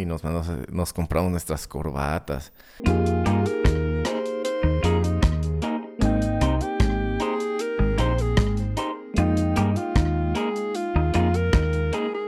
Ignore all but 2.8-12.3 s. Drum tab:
HH |xxxxx-xxx-xxxxx-|xxxxx-xxx-xxxxx-|xxxxx-xxx-xxxxx-|
SD |----r-r-----r---|----r-------r---|----r-------r---|
BD |----o-------o---|----o-------o---|----o-------o---|